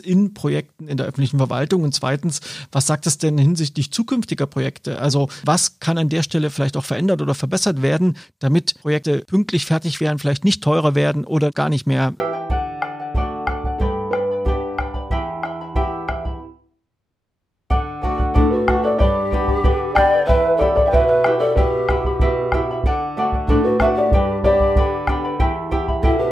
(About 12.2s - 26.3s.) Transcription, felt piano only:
13.78 14.09 A4 medium
14.11 14.73 B4 medium
18.36 18.50 A4 medium
18.50 18.84 B4 medium
18.85 18.97 D5 medium
18.98 19.92 D5 medium
19.95 20.25 G5 loud
20.27 20.57 E5 loud
20.59 20.74 D5 medium
20.76 20.87 D5 medium
20.88 20.92 G5 medium
20.93 21.07 E5 medium
21.09 21.42 E5 medium
21.40 21.57 D5 medium
21.56 22.48 B4 medium
23.49 23.64 A4 medium
23.65 23.79 B4 medium
23.81 23.86 E5 loud
23.98 24.42 D5 medium
24.44 25.04 D5 loud
26.02 26.18 A4 medium
26.19 26.31 B4 medium

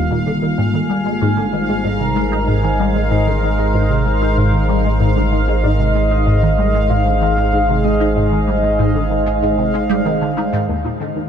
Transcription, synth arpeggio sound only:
0.00 0.10 D#2 medium
0.11 0.18 A#2 medium
0.27 0.42 D3 medium
0.42 0.54 D#3 medium
0.58 0.73 G#2 medium
0.74 0.81 D#3 medium
0.90 1.05 G3 medium
1.06 1.17 G#3 medium
1.22 1.36 G#2 loud
1.37 1.44 D3 medium
1.53 1.65 D#3 medium
1.69 1.84 G#3 medium
1.84 1.96 G#2 medium
2.00 2.12 C3 medium
2.16 2.23 G#3 medium
2.32 2.47 D#4 medium
2.48 2.63 G#2 medium
2.63 2.70 D#3 medium
2.80 2.94 G3 medium
2.96 3.07 G#3 medium
3.11 3.26 G#2 loud
3.27 3.34 D3 medium
3.43 3.54 D#3 medium
3.59 3.73 G#3 medium
3.74 3.86 G#2 medium
3.90 4.01 C3 medium
4.06 4.13 G#3 medium
4.22 4.37 D#4 medium
4.37 4.52 G#2 medium
4.53 4.60 D#3 medium
4.69 4.84 G3 medium
4.85 4.96 G#3 medium
5.00 5.15 G#2 loud
5.16 5.23 D3 medium
5.32 5.43 D#3 medium
5.48 5.63 G#3 medium
5.64 5.75 G#2 medium
5.79 5.91 C3 medium
5.95 6.02 G#3 medium
6.11 6.26 D#4 medium
6.27 6.42 G#2 medium
6.43 6.49 D#3 medium
6.58 6.73 G3 medium
6.74 6.86 G#3 medium
6.90 7.05 G#2 loud
7.06 7.12 D3 medium
7.21 7.33 D#3 medium
7.37 7.52 G#3 medium
7.53 7.64 G#2 medium
7.69 7.80 C3 medium
7.84 7.91 G#3 medium
8.00 8.15 D#4 medium
8.16 8.31 G#2 medium
8.32 8.39 D#3 medium
8.48 8.63 G3 medium
8.63 8.75 G#3 medium
8.79 8.94 G#2 loud
8.95 9.02 D3 medium
9.10 9.22 D#3 medium
9.26 9.42 G#3 medium
9.42 9.54 G#2 medium
9.58 9.70 C3 medium
9.74 9.89 G#3 medium
9.89 10.05 G3 loud
10.05 10.20 D#3 medium
10.21 10.36 D3 medium
10.37 10.49 D#4 medium
10.53 10.68 G#2 loud
10.68 10.84 D#2 medium
10.84 10.91 A#2 medium
11.00 11.15 D3 medium
11.16 11.28 D#3 medium

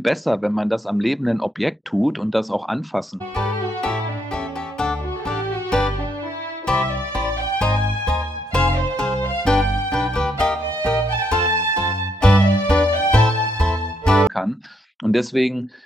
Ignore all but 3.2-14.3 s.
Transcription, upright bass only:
3.36 3.67 G#2 medium
3.85 4.15 A2 medium
4.33 4.63 E2 medium
4.79 5.09 D2 medium
5.25 5.56 A1 medium
5.72 6.03 G1 medium
6.67 6.98 C2 medium
7.15 7.44 A1 medium
7.61 7.90 G#1 medium
8.07 8.36 D#2 medium
8.53 8.83 F1 medium
8.99 9.29 C2 medium
9.45 9.75 G1 medium
9.92 10.13 B1 medium
10.16 10.36 D2 medium
10.39 10.68 D#2 medium
10.85 11.15 A#1 medium
11.31 11.61 F2 medium
11.78 12.07 F#2 medium
12.24 12.53 G2 loud
12.69 12.98 E2 medium
13.13 13.43 A2 medium
13.59 13.90 E2 medium
14.06 14.27 G2 medium

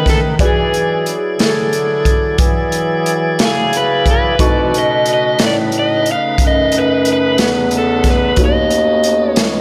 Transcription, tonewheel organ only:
0.00 0.35 C#3 medium
0.00 0.35 A3 medium
0.00 0.35 D#4 medium
0.00 0.36 B4 medium
0.41 4.36 F#3 medium
0.41 4.36 E4 medium
0.41 4.35 G#4 medium
0.41 4.36 D5 medium
4.39 4.73 E3 medium
4.39 4.69 A3 medium
4.39 4.72 C4 medium
4.39 4.73 D5 medium
4.70 8.34 C#3 medium
4.70 8.34 A3 medium
4.70 8.33 D#4 medium
4.70 8.34 B4 medium
8.36 9.61 A3 medium
8.36 9.61 B3 medium
8.36 9.61 C#4 medium
8.36 9.61 D#4 medium

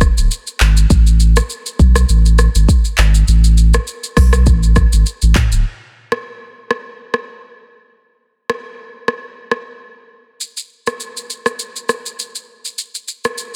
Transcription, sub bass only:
0.00 0.10 E1 loud
0.17 0.29 D1 medium
0.61 0.86 G#1 medium
0.90 1.40 A1 loud
1.79 2.04 B1 medium
2.09 2.48 A1 medium
2.55 2.66 G#1 loud
2.98 3.23 G#1 loud
3.28 3.78 A1 loud
4.17 4.48 B1 medium
4.47 4.85 A1 loud
4.93 5.04 G#1 medium
5.22 5.34 A1 loud
5.52 5.63 D1 medium

